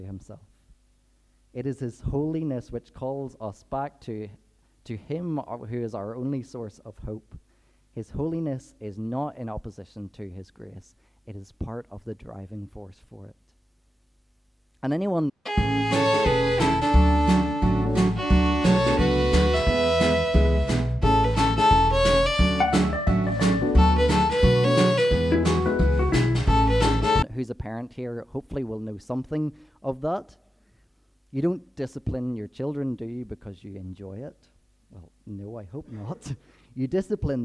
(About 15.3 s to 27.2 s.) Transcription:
15.45 G#4
15.57 A1 C#3 E3 A3 C#4 G#4, brush sweep, kick
15.91 C#3 E3 A3 C#4 G#4 A4 C#5, snare, hi-hat pedal
16.13 A3 C#4 E4 G#4, snare
16.25 E1 C#3 E3 A3 C#4 G#4 B4, brush sweep, kick
16.60 C#3 E3 A3 C#4 E4 G#4 A4, snare, hi-hat pedal
16.81 D4 A4, snare
16.93 D2 D3 F#3 A3 C#4 F#4, brush sweep, kick
17.27 D3 F#3 A3 C#4 F#4, snare, hi-hat pedal
17.61 A1 D3 F#3 A3 C#4 F#4, brush sweep, kick
17.84 A3 C#4 D4 F#4
17.95 D3 F#3 A3 C#4 F#4, snare, hi-hat pedal
18.17 D4 F#4
18.30 D2 D3 F#3 A3 D4 F#4 B4, brush sweep, kick
18.64 B1 D3 F#3 A3 D4 F#4 A4 B4 C#5, snare, hi-hat pedal
18.85 A3 B3 D4 F#4, snare
18.98 C#2 D3 F#3 A3 D4 F#4 B4, brush sweep, kick
19.32 D2 D3 F#3 A3 D4 F#4 B4, snare, hi-hat pedal
19.54 B4 E5, snare
19.67 E2 E3 G#3 B3 E4 G#4, brush sweep, kick
20.00 E3 G#3 B3 E4 G#4, snare, hi-hat pedal
20.34 C#2 E3 G#3 B3 E4 G#4, brush sweep, kick
20.67 B1 E3 G#3 B3 E4 G#4, snare, hi-hat pedal
21.02 A1 C#3 E3 A3 C#4 E4 G#4 A4, brush sweep, kick
21.24 B4
21.36 C#3 E3 A3 C#4 G#4 A4, snare, hi-hat pedal
21.57 A3 C#4 E4 G#4 A4, snare
21.71 E1 C#3 E3 A3 C#4 G#4, brush sweep, kick
21.92 C#5
22.05 C#3 E3 A3 C#4 G#4, snare, hi-hat pedal
22.26 D5
22.39 D2 D3 F#3 A3 C#4 F#4, brush sweep, kick
22.60 F#5
22.73 D3 F#3 A3 C#4 F#4 E5, snare, hi-hat pedal
22.93 D5
23.07 A1 D3 F#3 A3 C#4 F#4 E5, brush sweep, kick
23.27 D5
23.40 D3 F#3 A3 C#4 F#4 D5, snare, hi-hat pedal
23.61 A3 B3 D4 F#4
23.75 D2 D3 F#3 A3 D4 F#4 A4 B4, brush sweep, kick
23.98 B4
24.09 D3 F#3 A3 D4 F#4 A4 B4, snare, hi-hat pedal
24.30 B4, snare
24.42 B2 D3 F#3 A3 D4 F#4 B4, brush sweep, kick
24.64 A3 B3 D4 F#4 C#5
24.76 D3 F#3 A3 D4 F#4 B4, snare, hi-hat pedal
24.98 B4, snare
25.11 E2 E3 G#3 B3 E4 G#4, brush sweep, kick
25.32 G#3 B3 E4 G#4
25.45 E3 G#3 B3 E4 F#4 G#4, snare, hi-hat pedal
25.66 G#3 B3 E4 F#4 B4
25.79 C#2 E3 G#3 B3 E4 G#4, brush sweep, kick
25.99 F#4
26.12 B1 E3 G#3 B3 E4 G#4, snare, hi-hat pedal
26.35 snare
26.46 A1 C#3 E3 A3 C#4 G#4 A4, brush sweep, kick
26.68 B4
26.80 C#3 E3 A3 C#4 G#4 A4, snare, hi-hat pedal
27.02 A3 C#4 E4 G#4 A4, snare
27.15 E1 C#3 E3 A3 C#4 G#4, brush sweep, kick

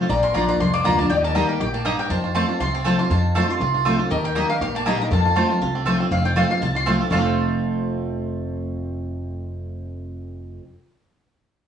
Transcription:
Already playing: C5
0.00 C4
0.09 A#1 A#2 F4 D5 A#5
0.23 A#4 C6
0.34 A#1 F3 A#3 D4 F4 D5 A#5
0.49 F4 A#5
0.59 C2 F2 D4 C6
0.74 A#3 D6
0.84 D2 F3 A#3 D4 F4 D5 A#5
0.98 A#3 D4 F4 A5
1.09 D#2 D#3 G4 D#5 G5
1.24 A#4 A5
1.35 G3 A#3 D#4 G4 D#5 A#5
1.49 A#4
1.60 A#1 A2 G4 G5
1.74 A#3 A5
1.85 G2 A#3 D#4 G4 D#5 G5 A#5
1.99 A#4 G5
2.10 F2 F4 C5 A5
2.24 F4
2.35 F3 A3 C4 F4 C5 A5
2.48 C4 F4
2.60 C2 C3 F4 C6
2.74 C4 A5
2.84 F3 A3 C4 F4 C5 A5
2.99 C4 F4 C6
3.10 F2 F4 A5
3.35 F3 A3 C4 F4 C5 A5
3.49 C4 F4 C6
3.60 C2 C3 F4
3.74 F4
3.85 F3 A3 C4 F4 C5 A5
3.99 C4 F4
4.10 D#2 D#3 G4 A#4 D#5
4.24 A#4 G5
4.35 G3 A#3 D#4 G4 D#5 A#5
4.49 D#4 G4 A#4 F5
4.61 A#1 A#2 G4 F5
4.75 A#3 A5
4.86 G3 A#3 D#4 G4 D#5 A#5
5.00 D#4 G4 A#4 A#5
5.11 F2 F4 A4 A5
5.25 F4
5.36 F3 A3 C4 F4 C5 A5
5.49 C4 F4
5.61 C2 C3 F4
5.75 C4
5.85 F3 A3 C4 F4 C5 A5
5.99 C4 F4
6.11 F1 F2 C4 F5
6.25 F4 G5
6.36 F3 A3 C4 F4 C5 F5 A5
6.49 C4 F4 F5
6.61 C2 C3 F4 A5
6.75 F4 C6
6.86 F3 A3 C4 F4 C5 F5 A5
7.00 C4 F4
7.10 F1 F2 C3 F3 A3 C4 F4 C5 F5 A5
7.14 C4 F4
7.18 A4

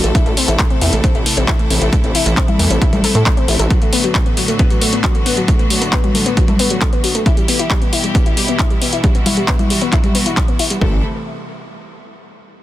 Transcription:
Already playing: D3 F#3 A3 F#4 A4
0.04 A1 A3, closed hi-hat
0.15 C3 E3 E4, kick, closed hi-hat
0.26 A1 A3, closed hi-hat
0.37 C4, open hi-hat
0.48 A1 E4, closed hi-hat
0.59 A3, kick, clap, closed hi-hat
0.70 C4, closed hi-hat
0.81 E2 E4, open hi-hat
0.93 A1 A3, closed hi-hat
1.04 C4, kick, closed hi-hat
1.15 A1 E4, closed hi-hat
1.26 A3, open hi-hat
1.37 A1 C4, closed hi-hat
1.48 E4, kick, clap, closed hi-hat
1.59 A3, closed hi-hat
1.70 A1 C4, open hi-hat
1.82 A1 E4, closed hi-hat
1.93 A3, kick, closed hi-hat
2.04 A1 C4, closed hi-hat
2.15 E4, open hi-hat
2.26 A1 A3, closed hi-hat
2.37 C4, kick, clap, closed hi-hat
2.48 E4, closed hi-hat, high conga
2.59 E2 A3, open hi-hat
2.70 A1 C4, closed hi-hat
2.82 E4, kick, closed hi-hat
2.93 A1 A3, closed hi-hat, high conga
3.04 A4, open hi-hat
3.15 A2 A3, closed hi-hat
3.26 A3, kick, clap, closed hi-hat
3.37 C4, closed hi-hat
3.48 A1 E4, open hi-hat
3.59 A1 A4, closed hi-hat
3.70 A2 D3 F#3 B3 F#4, kick, closed hi-hat
3.82 A3, closed hi-hat
3.93 B3, open hi-hat
4.04 F#3, closed hi-hat
4.15 kick, clap, closed hi-hat
4.26 B3, closed hi-hat
4.37 F#3, open hi-hat
4.48 A3, closed hi-hat
4.59 B3, kick, closed hi-hat
4.70 F#3, closed hi-hat
4.81 A3, open hi-hat
4.93 B3, closed hi-hat
5.04 F#3, kick, clap, closed hi-hat
5.15 A3, closed hi-hat
5.26 B3, open hi-hat
5.37 F#3, closed hi-hat
5.48 A3, kick, closed hi-hat
5.59 B3, closed hi-hat
5.70 F#3, open hi-hat
5.82 A3, closed hi-hat
5.93 B3, kick, clap, closed hi-hat
6.04 F#3, closed hi-hat, high conga
6.15 A3, open hi-hat
6.26 B3, closed hi-hat
6.37 F#3, kick, closed hi-hat
6.48 A3, closed hi-hat, high conga
6.59 B3, open hi-hat
6.70 F#3, closed hi-hat
6.81 kick, clap, closed hi-hat
6.93 B3, closed hi-hat
7.04 F#3, open hi-hat
7.15 A3, closed hi-hat
7.26 B2 E3 G3 E4 G4, kick, closed hi-hat
7.37 G3, closed hi-hat
7.48 B3, open hi-hat
7.59 E4, closed hi-hat
7.70 G3, kick, clap, closed hi-hat
7.82 B3, closed hi-hat
7.93 E4, open hi-hat
8.04 G3, closed hi-hat
8.15 B3, kick, closed hi-hat
8.26 E4, closed hi-hat
8.37 G3, open hi-hat
8.48 B3, closed hi-hat
8.59 E4, kick, clap, closed hi-hat
8.70 G3, closed hi-hat
8.82 B3, open hi-hat
8.93 E4, closed hi-hat
9.04 G3 F#4, kick, closed hi-hat
9.15 B3, closed hi-hat
9.26 E4, open hi-hat, high conga
9.37 G3, closed hi-hat
9.48 B3, kick, clap, closed hi-hat
9.59 E4, closed hi-hat, high conga
9.70 G3, open hi-hat
9.81 B3, closed hi-hat
9.92 E4, kick, clap, closed hi-hat
10.04 G3, closed hi-hat, high conga
10.15 B3, open hi-hat
10.26 E4, closed hi-hat
10.37 G3, kick, clap, closed hi-hat
10.48 B3, closed hi-hat
10.59 E4, open hi-hat
10.70 G3, closed hi-hat
10.81 A1 C3 E3 A3 E4 A4, kick

